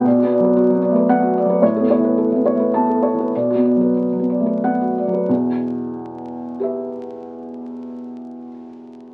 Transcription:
<<
  \new Staff \with { instrumentName = "Felt piano" } { \time 3/4 \key e \dorian \tempo 4 = 94 << { r2 fis''8 r8 | r2 a''8 r8 | r2 fis''8 r8 | r2 <g' b' e''>4~ |
<g' b' e''>2. | } \\ { d''16 fis'16 d''16 b'16 fis'16 fis16 d''16 b'8 fis'16 d''16 b'16 | cis''16 a'16 cis''16 b'16 a'16 e16 cis''16 b'8 a'16 cis''16 b'16 | d''16 fis'16 d''16 b'16 fis'16 fis16 d''16 b'8 fis'16 d''16 b'16 | r2. |
r2. | } >> }
  \new Staff \with { instrumentName = "Felt piano" } { \time 3/4 \key e \dorian \tuplet 3/2 { b,8 b8 fis8~ fis8 b8 a8 b4 fis8 } | \tuplet 3/2 { a,8 b8 e8~ e8 b8 a8 b4 e8 } | \tuplet 3/2 { b,8 b8 fis8~ fis8 b8 a8 b4 fis8 } | <e, b,>2.~ |
<e, b,>2. | }
>>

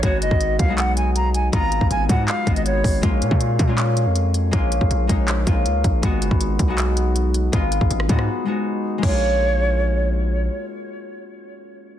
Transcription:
<<
  \new Staff \with { instrumentName = "Flute" } { \time 4/4 \key bes \phrygian \tempo 4 = 160 des''8 ees''4 f''8 ges''8 aes''8 bes''8 aes''8 | bes''4 aes''8 ges''8 f''8. ees''16 des''4 | r1 | r1 |
r1 | r1 | des''2. r4 | r1 | }
  \new Staff \with { instrumentName = "Harp" } { \time 4/4 \key bes \phrygian <aes ces' ees' ges'>4. r16 <aes ces' ees' ges'>4.~ <aes ces' ees' ges'>16 r8 | <aes ces' ees' f'>4~ <aes ces' ees' f'>16 r16 <aes ces' ees' ges'>4 <aes ces' ees' ges'>4~ <aes ces' ees' ges'>16 r16 | <aes bes des' f'>4. r16 <aes bes des' f'>4.~ <aes bes des' f'>16 r8 | <aes bes des' f'>4~ <aes bes des' f'>16 r16 <aes bes des' ees'>4 <aes bes des' f'>4~ <aes bes des' f'>16 r16 |
<aes ces' ees' ges'>4. r16 <aes ces' ees' ges'>4.~ <aes ces' ees' ges'>16 r8 | <aes ces' ees' f'>4~ <aes ces' ees' f'>16 r16 <aes ces' ees' ges'>4 <aes ces' ees' ges'>4~ <aes ces' ees' ges'>16 r16 | <aes bes des' f'>1~ | <aes bes des' f'>1 | }
  \new Staff \with { instrumentName = "808-style bass" } { \clef bass \time 4/4 \key bes \phrygian aes,,8 ges,,16 aes,,8. ces,2~ ces,8 | aes,,8. aes,,16 aes,,8 aes,8 r8 aes,,4 aes,,8 | bes,,8 bes,16 bes,8. bes,4~ bes,16 f,4~ f,16 | bes,,8. bes,,16 bes,,8 bes,,4 bes,,8 des,8 bes,,8 |
aes,,8 ges,,16 aes,,8. ces,2~ ces,8 | aes,,8. aes,,16 aes,,8 aes,8 r2 | bes,,1 | r1 | }
  \new DrumStaff \with { instrumentName = "Drums" } \drummode { \time 4/4 <hh bd>8 hh16 bd16 hh8 <hh bd>8 <hc hh>8 hh8 hh8 hh8 | <hh bd>8 hh16 bd16 hh8 <hh bd>8 <hc hh>8 <hh bd>16 hh16 hh8 <hho bd>8 | <hh bd>8 hh16 bd16 hh8 <hh bd>8 <hc hh>8 hh8 hh8 hh8 | <hh bd>8 hh16 bd16 hh8 <hh bd>8 <hc hh>8 <hh bd>8 hh8 <hh bd>8 |
<hh bd>8 hh16 bd16 hh8 <hh bd>8 <hc hh>8 hh8 hh8 hh8 | <hh bd>8 hh16 bd16 hh16 ss16 <hh bd>16 ss16 r4 r4 | <cymc bd>4 r4 r4 r4 | r4 r4 r4 r4 | }
>>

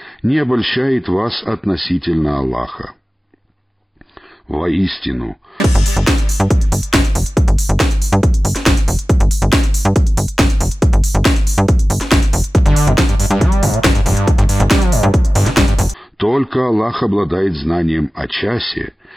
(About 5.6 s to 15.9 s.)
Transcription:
<<
  \new Staff \with { instrumentName = "Acid bass" } { \clef bass \time 4/4 \key g \minor \tempo 4 = 139 r1 | r1 | r1 | r1 |
g,16 d8 bes,16 f16 g,16 g,16 g,16 g8 g,16 bes,16 f16 g,16 g,8 | g16 g,16 g,16 d16 g16 f16 g,16 bes,16 r8 g,16 d16 g16 g,16 g,16 r16 | }
  \new Staff \with { instrumentName = "Analog synth bass" } { \clef bass \time 4/4 \key g \minor r16 g,,16 r16 g,,16 r8. g,16 r8 g,,16 r16 g,,16 r16 f,,16 r16 | r16 g,,16 r16 g,,16 r8. g,16 r8 g,,16 r16 g,,16 r16 f,,16 r16 | r16 g,,16 r16 g,,16 r8. g,16 r8 g,,16 r16 g,,16 r16 f,,16 r16 | r16 g,,16 r16 g,,16 r8. g,16 r8 g,,16 r16 g,,16 r16 f,,16 r16 |
r16 g,,16 r16 g,,16 r8. g,16 r8 g,,16 r16 g,,16 r16 f,,16 r16 | r16 g,,16 r16 g,,16 r8. g,16 r8 g,,16 r16 g,,16 r16 f,,16 r16 | }
  \new DrumStaff \with { instrumentName = "Drums" } \drummode { \time 4/4 <cymc hh bd>16 hh16 hho16 hh16 <hh bd sn>16 hh16 hho16 hh16 <hh bd>16 hh16 hho16 hh16 <hh bd sn>16 hh16 hho16 hh16 | <hh bd>16 hh16 hho16 hh16 <hh bd sn>16 hh16 hho16 hh16 <hh bd>16 hh16 hho16 <hh sn>16 <hh bd sn>16 hh16 hho16 hh16 | <hh bd>16 hh16 hho16 hh16 <hh bd sn>16 hh16 hho16 hh16 <hh bd>16 hh16 hho16 hh16 <hh bd sn>16 hh16 hho16 hh16 | <hh bd>16 hh16 hho16 hh16 <hh bd sn>16 hh16 hho16 hh16 <hh bd>16 hh16 hho16 <hh sn>16 <hh bd sn>16 hh16 hho16 hh16 |
<hh bd>16 hh16 hho16 hh16 <hh bd sn>16 hh16 hho16 hh16 <hh bd>16 hh16 hho16 hh16 <hh bd sn>16 hh16 hho16 hh16 | <hh bd>16 hh16 hho16 hh16 <hh bd sn>16 hh16 hho16 hh16 <hh bd>16 hh16 hho16 <hh sn>16 <hh bd sn>16 hh16 hho16 hh16 | }
>>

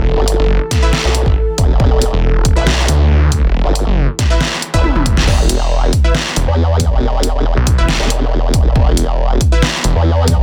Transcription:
<<
  \new Staff \with { instrumentName = "Supersaw synth" } { \time 4/4 \key e \minor \tempo 4 = 138 r4. r16 <e' b' e''>16 r2 | r4. r16 <e' b' e''>16 r2 | r4. r16 <e' b' e''>16 r8. <e' b' e''>4~ <e' b' e''>16 | r4. r16 <e' b' e''>16 r2 |
r4. r16 <e' b' e''>16 r2 | r4. r16 <e' b' e''>16 r2 | }
  \new Staff \with { instrumentName = "Analog synth pad" } { \time 4/4 \key e \minor <e e' g' a'>1~ | <e e' g' a'>1~ | <e e' g' a'>1 | r1 |
r1 | r1 | }
  \new Staff \with { instrumentName = "Detuned saw bass" } { \clef bass \time 4/4 \key e \minor e,,16 r8 fis,,8 r4. g,,16 r4 | r8. e,,4 r8. d,8 d,8. e,,16~ | e,,16 r8 fis,,8 r2 e,,8. | r2 r8 e,,16 r4 r16 |
r4 r16 b,,8 e,,8 r4. r16 | r2 r8 e,,16 r4 r16 | }
  \new Staff \with { instrumentName = "Wobble bass" } { \clef bass \time 4/4 \key e \minor r16 g,,8 r4. b,,8 r8. e,,8 | e,,8. r4 b,,8. r4. | r16 g,,8 r2 e,,8 r8. | e,,4. r4 r16 e,4 e,,16~ |
e,,8. e,,8 r4 e,,4.~ e,,16 | e,,4. r4 r16 e,4 e,,16 | }
  \new DrumStaff \with { instrumentName = "Drums" } \drummode { \time 4/4 r8 hh8 r8 <hh bd sn>8 sn8 hh16 bd16 r8 <hh bd>8 | bd8 hh8 r8 <hh bd>8 sn8 hh8 r8 <hh bd>8 | r8 hh8 r8 <hh bd sn>8 sn8 hh16 <hh bd>16 tommh16 tommh16 <hh bd>16 sn16 | <cymc bd>8 hh8 r8 <hh bd>8 sn8 hh8 r8 <hh bd>8 |
r8 hh8 r8 <hh bd>8 sn8 hh8 r8 <hh bd>8 | bd8 hh8 r8 <hh bd>8 sn8 hh8 r8 <hh bd>8 | }
>>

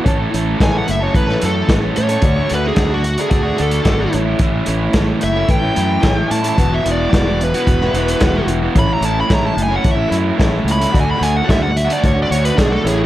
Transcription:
<<
  \new Staff \with { instrumentName = "Lead electric guitar" } { \time 4/4 \key a \major \tempo 4 = 110 r4 gis''16 fis''16 e''16 cis''16 b'8 a'8 r8 cis''8~ | cis''8 b'16 gis'8 fis'8 gis'8. a'4 r8 | r4. e''8 g''4. a''16 a''16~ | a''16 e''16 d''4 b'2 r8 |
b''16 ais''16 a''16 b''16 ais''16 a''16 gis''16 fis''16 e''8 r4 b''8 | gis''16 b''16 gis''16 fis''16 e''16 fis''16 e''16 d''16 cis''16 d''16 cis''16 b'16 gis'16 a'16 gis'16 r16 | }
  \new Staff \with { instrumentName = "Upright piano" } { \time 4/4 \key a \major <e' a' cis''>4 <e' a' b'>4 <e' a' cis''>4 <e' a' b'>4 | <fis' a' d''>4 <fis' a' d''>4 <fis' a' d''>4 <fis' a' d''>8 <e' a' cis''>8~ | <e' a' cis''>8 r8 <e' a' cis''>4 <e' a' b'>4 <e' a' cis''>4 | <e' fis' b'>4 <e' fis' b'>4 <e' fis' b'>4 <e' fis' b'>4 |
<e' a' cis''>4 <e' a' cis''>4 <e' a' cis''>4 <e' a' cis''>4 | <fis' a' d''>4 <fis' a' d''>4 <fis' a' d''>4 <fis' a' d''>8 <e' a' cis''>8 | }
  \new Staff \with { instrumentName = "Overdriven electric guitar" } { \time 4/4 \key a \major <a, e a cis' a'>16 <a cis' a'>16 <e a cis' a'>8 <a, e a cis' a'>16 <a cis' a'>8 <a cis' a'>8 <a cis' a'>16 <e a cis' a'>8 <a, e a cis' a'>16 <a cis' a'>8 <a cis' a'>16 | <d a d' fis'>16 <a d' fis'>16 <d a d' fis'>8 <d a d' fis'>16 <a d' fis'>8 <a d' fis'>8 <a d' fis'>16 <d a d' fis'>8 <d a d' fis'>16 <a d' fis'>16 <a, e a cis' e'>16 <a cis' e'>16 | <a, e a cis' e'>16 <a cis' e'>16 <e a cis' e'>8 <a, e a cis' e'>16 <a cis' e'>8 <a cis' e'>8 <a cis' e'>16 <e a cis' e'>8 <a, e a cis' e'>16 <a cis' e'>8 <a cis' e'>16 | <e, b, e b e' fis'>16 <e b e' fis'>16 <e b e' fis'>8 <e, b, e b e' fis'>16 <e b e' fis'>8 <e b e' fis'>8 <e b e' fis'>16 <e b e' fis'>8 <e, b, e b e' fis'>16 <e b e' fis'>8 <e b e' fis'>16 |
<a, e a cis' e'>16 <a cis' e'>16 <e a cis' e'>8 <a, e a cis' e'>16 <a cis' e'>8 <a cis' e'>8 <a cis' e'>16 <e a cis' e'>8 <a, e a cis' e'>16 <a cis' e'>8 <a cis' e'>16 | <d a d' fis'>16 <a d' fis'>16 <d a d' fis'>8 <d a d' fis'>16 <a d' fis'>8 <a d' fis'>8 <a d' fis'>16 <d a d' fis'>8 <d a d' fis'>16 <a d' fis'>16 <a, e a cis' e'>16 <a cis' e'>16 | }
  \new Staff \with { instrumentName = "Fingered electric bass" } { \clef bass \time 4/4 \key a \major a,,8 a,,8 a,,8 fis,,8 a,,8 fis,8 a,,8 a,8 | d,8 d,8 d,4 d,8 d,8 gis,,8 a,,8 | a,,8 a,,8 a,,8 fis,,8 a,,8 fis,8 a,,8 a,8 | e,,8 e,,8 e,,4 e,,8 e,,8 e,,8 e,,8 |
a,,8 a,,8 a,,8 fis,,8 a,,8 fis,8 a,,8 cis,8 | d,8 d,8 d,4 d,8 d,8 b,,8 a,,8 | }
  \new DrumStaff \with { instrumentName = "Drums" } \drummode { \time 4/4 <hh bd>8 hh8 <hh bd sn>8 hh8 <hh bd>16 sn16 hh8 <hh bd sn>8 hh16 hh16 | <hh bd>8 hh8 <hh bd sn>8 hh16 hh16 <hh bd>8 hh16 hh16 <hh bd sn>8 hh8 | <hh bd>8 hh8 <hh bd sn>8 hh8 <hh bd>8 hh8 <hh bd sn>8 hh16 hh16 | <hh bd>8 hh8 <hh bd sn>8 hh16 hh16 <hh bd>16 sn16 hh16 hh16 <hh bd sn>8 hh8 |
<hh bd>8 hh8 <hh bd sn>8 hh8 <hh bd>8 hh8 <hh bd sn>8 hh16 hh16 | <hh bd>8 hh8 <hh bd sn>8 hh16 hh16 <hh bd>8 hh16 hh16 <hh bd sn>8 hh8 | }
>>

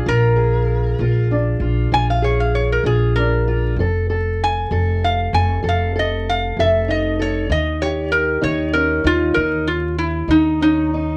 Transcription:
<<
  \new Staff \with { instrumentName = "Resonator guitar played with a steel bar" } { \time 12/8 \key f \dorian \tempo 4. = 64 bes'2 r4 aes''16 f''16 des''16 f''16 des''16 bes'16 aes'8 bes'4 | r4 aes''4 f''8 aes''8 f''8 ees''8 f''8 e''8 ees''8 des''8 | ees''8 des''8 bes'8 des''8 bes'8 f'8 bes'8 f'8 e'8 ees'8 ees'4 | }
  \new Staff \with { instrumentName = "Steel-string acoustic guitar" } { \time 12/8 \key f \dorian << { f'8 aes'4 f'8 d'8 f'8 f'8 aes'4 f'8 d'8 f'8 | a'8 a'4 a'4 a'8 a'8 a'4 a'8 ees'8 a'8 | ees'8 g'4 ees'8 des'8 ees'8 ees'8 r4 ees'8 des'8 ees'8 | } \\ { bes,4 r8 bes,4 r8 bes,4 r8 bes,4 r8 | f4 r8 f4 r8 f4 r8 f4 r8 | ees4 r8 ees4 r8 ees4 r8 ees4 r8 | } >> }
  \new Staff \with { instrumentName = "Upright bass" } { \clef bass \time 12/8 \key f \dorian bes,,4. bes,,4 bes,,8 bes,,4. bes,,4. | f,,4. f,,4 f,,8 f,,4. f,,4. | ees,4. ees,4 ees,8 ees,4. ees,4. | }
>>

